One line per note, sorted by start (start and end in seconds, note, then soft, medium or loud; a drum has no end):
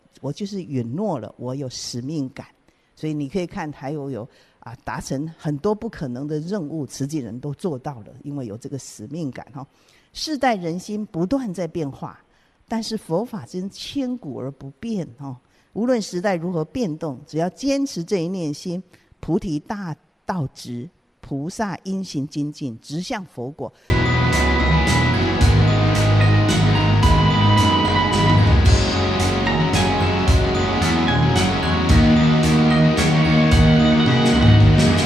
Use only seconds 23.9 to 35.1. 23.90 24.04 E3 medium
23.90 24.06 F#3 loud
23.90 24.06 B3 loud
23.90 24.06 E4 loud
23.90 24.01 B4 medium
23.90 24.06 F#6 loud
24.02 24.26 E1 medium
24.02 24.30 E3 medium
24.02 24.09 B4 medium
24.02 24.60 D#6 medium
24.06 24.20 F#3 medium
24.06 24.20 B3 medium
24.06 24.17 E4 medium
24.06 24.17 B4 medium
24.17 24.32 F#3 medium
24.17 24.32 B3 medium
24.17 24.33 E4 medium
24.17 24.24 B4 medium
24.24 24.32 B4 medium
24.31 24.53 C#2 loud
24.31 24.57 E3 loud
24.31 24.58 F#3 loud
24.31 24.59 B3 loud
24.31 24.58 E4 loud
24.31 24.40 B4 medium
24.31 closed hi-hat medium
24.40 24.47 B4 medium
24.47 24.55 B4 medium
24.56 24.63 B4 medium
24.56 25.14 E6 medium
24.56 muted distorted electric guitar stroke medium
24.60 24.81 C#2 medium
24.60 25.00 E3 medium
24.60 24.74 F#3 medium
24.60 24.74 B3 medium
24.60 24.73 E4 medium
24.60 24.71 B4 medium
24.71 25.02 F#3 medium
24.71 25.00 B3 medium
24.71 24.98 E4 medium
24.71 24.78 B4 medium
24.71 muted distorted electric guitar stroke medium
24.78 24.85 B4 medium
24.86 25.07 E1 loud
24.86 24.93 B4 medium
24.86 snare medium
24.86 closed hi-hat medium
24.95 25.01 B4 medium
24.99 25.13 F#3 medium
24.99 25.13 B3 medium
24.99 25.14 E4 medium
24.99 25.09 B4 medium
25.12 25.35 F#1 medium
25.12 25.38 E3 medium
25.12 25.40 F#3 medium
25.12 25.41 B3 medium
25.12 25.40 E4 medium
25.12 25.41 G#6 medium
25.28 muted distorted electric guitar stroke medium
25.40 25.62 G#1 loud
25.40 25.93 G#2 loud
25.40 25.66 D#3 loud
25.40 25.68 G#3 loud
25.40 25.69 B3 loud
25.40 25.69 D#4 loud
25.40 25.68 F#6 loud
25.40 kick loud
25.40 closed hi-hat medium
25.67 25.89 G#1 medium
25.67 25.92 D#3 medium
25.67 25.82 G#3 medium
25.67 25.81 B3 medium
25.67 25.80 D#4 medium
25.67 26.22 D#6 medium
25.80 25.94 G#3 medium
25.80 25.94 B3 medium
25.80 25.95 D#4 medium
25.93 26.37 G#1 loud
25.93 26.48 G#2 loud
25.93 26.20 D#3 loud
25.93 26.21 G#3 loud
25.93 26.21 B3 loud
25.93 26.21 D#4 loud
25.93 closed hi-hat medium
26.21 26.35 D#3 medium
26.21 26.36 G#3 medium
26.21 26.35 B3 medium
26.21 26.35 D#4 medium
26.21 26.47 D#5 medium
26.21 26.76 F#6 medium
26.21 muted distorted electric guitar stroke soft
26.34 26.64 G#3 medium
26.34 26.62 B3 medium
26.34 26.61 D#4 medium
26.34 muted distorted electric guitar stroke medium
26.49 26.70 G#1 loud
26.49 26.74 F#5 medium
26.49 snare medium
26.49 closed hi-hat medium
26.62 26.76 G#3 medium
26.62 26.76 B3 medium
26.62 26.76 D#4 medium
26.75 26.97 G#1 medium
26.75 27.02 D#3 medium
26.75 27.03 G#3 medium
26.75 27.03 B3 medium
26.75 27.03 D#4 medium
26.75 27.02 A#5 loud
26.75 27.03 G#6 medium
26.90 muted distorted electric guitar stroke medium
27.02 27.24 G#1 loud
27.02 27.56 G#2 loud
27.02 27.28 D#3 loud
27.02 27.30 G#3 loud
27.02 27.30 B3 loud
27.02 27.31 D#4 loud
27.02 27.10 B5 loud
27.02 27.30 F#6 medium
27.02 kick loud
27.02 closed hi-hat medium
27.11 27.17 B5 medium
27.18 27.25 B5 medium
27.26 27.57 D#3 medium
27.26 27.33 B5 medium
27.30 27.51 G#1 medium
27.30 27.45 G#3 medium
27.30 27.44 B3 medium
27.30 27.42 D#4 medium
27.30 27.41 B5 loud
27.30 27.84 D#6 medium
27.41 27.58 B3 medium
27.41 27.58 D#4 medium
27.41 27.49 B5 medium
27.46 27.58 G#3 medium
27.46 27.56 B5 loud
27.56 27.79 F#2 medium
27.56 28.11 G#2 loud
27.56 27.83 D#3 loud
27.56 27.84 G#3 medium
27.56 27.83 B3 loud
27.56 27.83 D#4 loud
27.56 27.64 B5 medium
27.56 closed hi-hat medium
27.65 27.72 B5 loud
27.72 27.79 B5 medium
27.79 27.87 B5 loud
27.84 28.05 F#1 medium
27.84 27.98 D#3 medium
27.84 27.99 G#3 medium
27.84 27.98 B3 medium
27.84 27.97 D#4 medium
27.84 28.39 F#6 medium
27.84 muted distorted electric guitar stroke medium
27.88 27.95 B5 medium
27.95 28.26 G#3 medium
27.95 28.24 B3 medium
27.95 28.23 D#4 medium
27.95 28.03 B5 loud
27.95 muted distorted electric guitar stroke soft
28.04 28.10 B5 medium
28.10 28.33 G#1 loud
28.10 28.18 B5 medium
28.10 snare medium
28.18 28.26 B5 medium
28.24 28.38 G#3 medium
28.24 28.38 B3 medium
28.24 28.39 D#4 medium
28.24 28.35 B5 medium
28.30 mid tom medium
28.37 28.60 F1 medium
28.37 28.63 D#3 medium
28.37 28.65 G#3 medium
28.37 28.64 B3 medium
28.37 28.65 D#4 medium
28.37 28.66 G#6 medium
28.47 floor tom loud
28.53 muted distorted electric guitar stroke medium
28.64 28.86 F#1 loud
28.64 28.92 F#3 loud
28.64 28.93 G#3 loud
28.64 28.93 C#4 loud
28.64 28.94 F#4 loud
28.64 28.92 F#6 loud
28.64 kick loud
28.64 crash loud
28.92 29.14 F#1 medium
28.92 29.19 F#3 medium
28.92 29.08 G#3 medium
28.92 29.07 C#4 medium
28.92 29.06 F#4 medium
28.92 29.46 D#6 medium
29.06 29.20 G#3 medium
29.06 29.20 C#4 medium
29.06 29.21 F#4 medium
29.19 29.61 F#1 loud
29.19 29.47 F#3 medium
29.19 29.46 G#3 loud
29.19 29.48 C#4 loud
29.19 29.48 F#4 loud
29.19 closed hi-hat medium
29.45 29.92 F#3 medium
29.45 29.60 G#3 medium
29.45 29.60 C#4 medium
29.45 29.60 F#4 medium
29.45 29.75 A#5 loud
29.45 30.00 E6 medium
29.45 muted distorted electric guitar stroke soft
29.60 29.87 G#3 medium
29.60 29.87 C#4 medium
29.60 29.86 F#4 medium
29.60 muted distorted electric guitar stroke medium
29.73 29.94 F#1 medium
29.73 30.02 G#5 loud
29.73 snare loud
29.73 closed hi-hat medium
29.87 29.99 G#3 medium
29.87 30.01 C#4 medium
29.87 30.01 F#4 medium
29.99 30.21 F#1 medium
29.99 30.26 F#3 medium
29.99 30.26 G#3 medium
29.99 30.28 C#4 medium
29.99 30.29 F#4 medium
29.99 30.27 E5 medium
29.99 30.26 F#6 medium
30.14 muted distorted electric guitar stroke medium
30.27 30.49 F#1 loud
30.27 30.54 F#3 loud
30.27 30.54 G#3 loud
30.27 30.55 C#4 loud
30.27 30.56 F#4 loud
30.27 30.55 F#6 loud
30.27 kick loud
30.27 closed hi-hat medium
30.54 30.75 F#1 medium
30.54 30.81 F#3 medium
30.54 30.69 G#3 medium
30.54 30.69 C#4 medium
30.54 30.68 F#4 loud
30.54 31.09 D#6 medium
30.68 30.81 G#3 medium
30.68 30.82 C#4 medium
30.68 30.83 F#4 medium
30.81 31.02 E2 loud
30.81 31.09 F#3 medium
30.81 31.08 G#3 loud
30.81 31.10 C#4 loud
30.81 31.10 F#4 loud
30.81 closed hi-hat medium
31.08 31.29 E1 medium
31.08 31.54 F#3 medium
31.08 31.21 G#3 medium
31.08 31.22 C#4 medium
31.08 31.22 F#4 medium
31.08 31.36 G#5 loud
31.08 31.63 E6 medium
31.08 muted distorted electric guitar stroke medium
31.22 31.51 G#3 medium
31.22 31.51 C#4 medium
31.22 31.50 F#4 medium
31.22 muted distorted electric guitar stroke medium
31.35 31.56 F#1 loud
31.35 31.64 F#5 medium
31.35 snare medium
31.35 closed hi-hat medium
31.50 31.62 G#3 medium
31.50 31.64 C#4 medium
31.50 31.65 F#4 medium
31.63 31.84 E2 medium
31.63 31.90 F#3 medium
31.63 31.89 G#3 medium
31.63 31.92 C#4 medium
31.63 31.92 F#4 medium
31.63 31.88 C#5 medium
31.63 31.89 F#6 medium
31.76 muted distorted electric guitar stroke medium
31.89 32.11 D#2 loud
31.89 32.17 D#3 loud
31.89 32.17 A#3 loud
31.89 32.18 D#4 loud
31.89 32.19 F#4 loud
31.89 32.17 F#6 loud
31.89 kick loud
31.89 closed hi-hat medium
32.16 32.37 D#2 medium
32.16 32.43 D#3 medium
32.16 32.31 A#3 medium
32.16 32.30 D#4 medium
32.16 32.29 F#4 medium
32.16 32.71 D#6 medium
32.29 32.44 A#3 medium
32.29 32.45 D#4 medium
32.29 32.45 F#4 medium
32.43 32.85 D#2 loud
32.43 32.70 D#3 medium
32.43 32.71 A#3 loud
32.43 32.71 D#4 loud
32.43 32.71 F#4 loud
32.43 closed hi-hat medium
32.70 33.12 D#3 medium
32.70 32.85 A#3 medium
32.70 32.85 D#4 medium
32.70 32.84 F#4 medium
32.70 32.98 D#5 medium
32.70 33.25 F#6 medium
32.70 muted distorted electric guitar stroke soft
32.84 33.13 A#3 medium
32.84 33.12 D#4 medium
32.84 33.11 F#4 medium
32.84 muted distorted electric guitar stroke medium
32.97 33.19 D#2 loud
32.97 33.06 C#5 medium
32.97 snare medium
32.97 closed hi-hat medium
33.07 33.15 C#5 medium
33.13 33.24 A#3 medium
33.13 33.25 D#4 medium
33.13 33.25 F#4 medium
33.13 33.22 C#5 medium
33.23 33.46 D#2 medium
33.23 33.51 D#3 medium
33.23 33.52 A#3 medium
33.23 33.53 D#4 medium
33.23 33.53 F#4 medium
33.23 33.30 C#5 medium
33.23 33.52 G#6 medium
33.31 33.37 C#5 medium
33.38 33.45 C#5 medium
33.38 muted distorted electric guitar stroke medium
33.46 33.54 C#5 medium
33.51 33.73 D#2 loud
33.51 33.78 D#3 loud
33.51 33.79 A#3 loud
33.51 33.80 D#4 medium
33.51 33.81 F#4 loud
33.51 33.60 F#5 loud
33.51 33.79 F#6 loud
33.51 kick loud
33.51 closed hi-hat medium
33.60 33.67 F#5 medium
33.68 33.76 F#5 medium
33.76 34.00 D#2 medium
33.76 34.05 D#3 medium
33.76 33.84 F#5 medium
33.76 34.33 D#6 medium
33.80 33.94 A#3 medium
33.80 33.92 D#4 medium
33.80 33.91 F#4 medium
33.85 33.92 F#5 loud
33.92 34.06 A#3 medium
33.92 34.07 D#4 medium
33.92 34.07 F#4 medium
33.92 33.99 F#5 medium
34.00 34.08 F#5 loud
34.06 34.27 C#3 loud
34.06 34.32 D#3 medium
34.06 34.33 A#3 loud
34.06 34.33 D#4 medium
34.06 34.33 F#4 loud
34.06 34.16 F#5 medium
34.06 high tom medium
34.16 34.24 F#5 medium
34.24 34.32 F#5 medium
34.24 snare medium
34.33 34.54 C#2 medium
34.33 34.74 D#3 medium
34.33 34.47 A#3 medium
34.33 34.47 D#4 medium
34.33 34.46 F#4 medium
34.33 34.41 F#5 medium
34.33 34.87 F#6 medium
34.33 muted distorted electric guitar stroke soft
34.41 34.48 F#5 medium
34.41 mid tom medium
34.46 34.74 A#3 medium
34.46 34.73 D#4 medium
34.46 34.72 F#4 medium
34.46 34.56 F#5 medium
34.46 muted distorted electric guitar stroke medium
34.60 34.81 D#2 medium
34.60 kick medium
34.73 34.87 A#3 medium
34.73 34.87 D#4 medium
34.73 34.88 F#4 medium
34.78 snare loud
34.87 35.05 F#2 medium
34.87 35.05 D#3 medium
34.87 35.05 A#3 medium
34.87 35.05 D#4 medium
34.87 35.05 F#4 medium
34.87 35.05 G#6 medium
34.97 snare medium
35.01 muted distorted electric guitar stroke medium